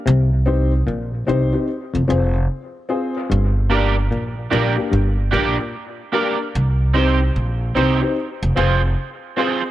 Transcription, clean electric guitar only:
X:1
M:4/4
L:1/16
Q:"Swing 16ths" 1/4=74
K:Gphr
V:1 name="Clean electric guitar"
z16 | z2 [DGBd] z3 [DGBd] z3 [DGBd] z3 [DGBd] z | z2 [CEGc] z3 [CEGc] z3 [CFAc] z3 [CFAc] z |]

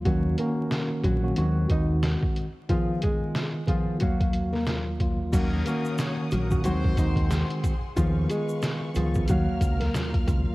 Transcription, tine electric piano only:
X:1
M:4/4
L:1/16
Q:"Swing 16ths" 1/4=91
K:Ebm
V:1 name="Tine electric piano"
[E,B,DG]2 [E,B,DG]4- [E,B,DG] [E,B,DG] [E,A,=CG]6 z2 | [E,CFA]6 [E,CFA]2 [E,,G,B,f]4 [E,,G,B,F]2 [E,,G,B,F]2 | [E,B,DG]2 [E,B,DG]4- [E,B,DG] [E,B,DG] [E,A,=CG]6 z2 | [E,CFA]6 [E,CFA]2 [E,,G,B,f]4 [E,,G,B,F]2 [E,,G,B,F]2 |]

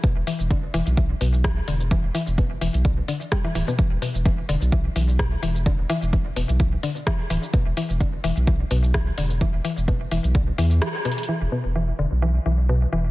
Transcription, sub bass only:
X:1
M:4/4
L:1/16
Q:"Swing 16ths" 1/4=128
K:Clyd
V:1 name="Sub bass" clef=bass
z E,,, z E,,,2 z E,,, B,,,2 z B,,,3 z E,,,2 | z E,,, z E,,,2 z E,,, B,,,2 z4 z D,,, z | z E,,, z E,,,2 z E,,, B,,,2 z B,,,3 z E,,,2 | z E,,, z E,,,2 z E,,, B,,,2 z4 z D,,, z |
z E,,, z E,,,2 z E,,, B,,,2 z B,,,3 z E,,,2 | z E,,, z E,,,2 z E,,, B,,,2 z E,,2 z4 | z E,,, z E,,,2 z E,,, B,,,2 z B,,,3 z E,,,2 |]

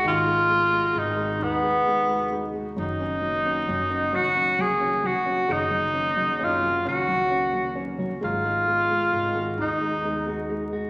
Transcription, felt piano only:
X:1
M:6/8
L:1/16
Q:3/8=44
K:F#
V:1 name="Felt piano" clef=bass
[D,G,D] G, G, G, G, G, D G, G, G, G, G, | F, C F, C F, C F, C F, C F, C | C, F, C F, C F, C F, C F, C F, | G, G, G, G, G, G, D G, G, G, G, G, |]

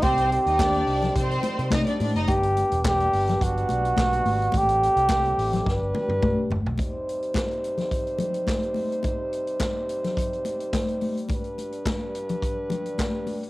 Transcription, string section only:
X:1
M:4/4
L:1/16
Q:1/4=106
K:Clyd
V:1 name="String section"
[Cc]2 z [_E_e] [Dd]4 [Cc]4 [Ee] [Dd] [Dd] [Ee] | z16 | z16 | z16 |
z16 | z16 |]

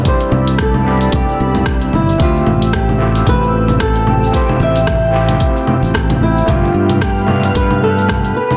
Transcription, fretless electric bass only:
X:1
M:4/4
L:1/16
Q:"Swing 16ths" 1/4=112
K:Ddor
V:1 name="Fretless electric bass" clef=bass
z2 C,,6 C,, z C,,4 G,,,2 | D,,2 A,,,6 A,,,8 | z2 A,,,6 z3 A,,,3 A,,,2 | G,,,2 G,,6 G,,6 z2 |]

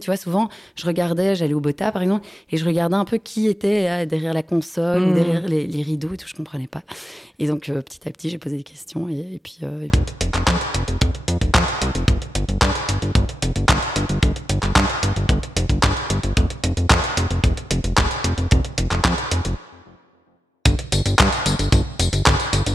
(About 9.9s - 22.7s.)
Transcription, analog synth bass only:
X:1
M:4/4
L:1/16
Q:1/4=112
K:Fmix
V:1 name="Analog synth bass" clef=bass
F,,, z F,,, F,,, F,, z F,,, F,,, F,,, z F,, F,,, F,, z C,, F,,, | G,,, z G,,, G,,, G,, z G,,, G,,, G,,, z F,,, G,,, G,,, z G,,, G,,, | G,,, z G,,, G,,, G,, z G,,, G,,, G,,, z F,,, G,,, G,,, z G,,, G,,, | F,,, z F,,, F,,, F,, z F,,, F,,, F,,, z F,,, F,,, F,,, z F,,, F,,, |
F,,, z F,,, F,,, F,, z F,,, F,,, z8 | G,,, z G,,, G,,, G,, z G,,, G,,, G,,, z F,,, G,,, G,,, z G,,, G,,, |]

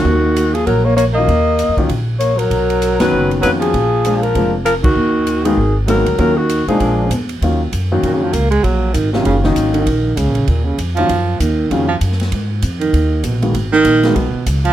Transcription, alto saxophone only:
X:1
M:4/4
L:1/8
Q:"Swing" 1/4=196
K:Ebm
V:1 name="Alto saxophone"
G3 A B d d e- | e4 z2 d B- | B3 =B2 z B A- | A3 B2 z B G- |
G3 A2 z B2 | B G2 E =D3 z | z8 | z8 |
z8 | z8 | z8 | z8 |]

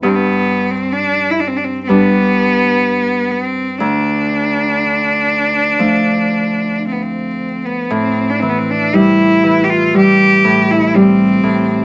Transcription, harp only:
X:1
M:4/4
L:1/8
Q:1/4=61
K:Am
V:1 name="Harp" clef=bass
G,,4 [G,DB]4 | D,,4 [F,A,D]4 | A,, E, G, E, G, A,, G, A,, |]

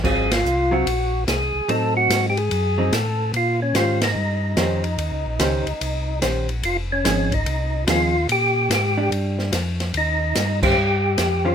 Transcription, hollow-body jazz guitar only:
X:1
M:4/4
L:1/8
Q:"Swing" 1/4=145
K:Ebmix
V:1 name="Hollow-body jazz guitar"
[_G,CF] z2 [G,CF] z4 | [^F,CE]3 z2 [F,CE] z2 | z2 [E,DGc] z3 [E,DGc] z | z2 [E,DGc] z3 [E,DGc] z |
z2 [F,CEA] z3 [F,CEA] z | z3 [=DG]3 z2 | z3 [E,DGc] z3 [E,DGc] |]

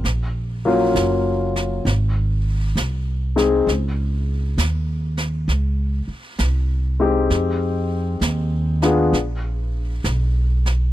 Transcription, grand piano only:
X:1
M:4/4
L:1/8
Q:"Swing" 1/4=66
K:Fphr
V:1 name="Grand piano"
z [G,B,DF] z4 z [A,CEA] | z6 z [A,CE=G]- | [A,CE=G]2 z [_C=DFA] z4 |]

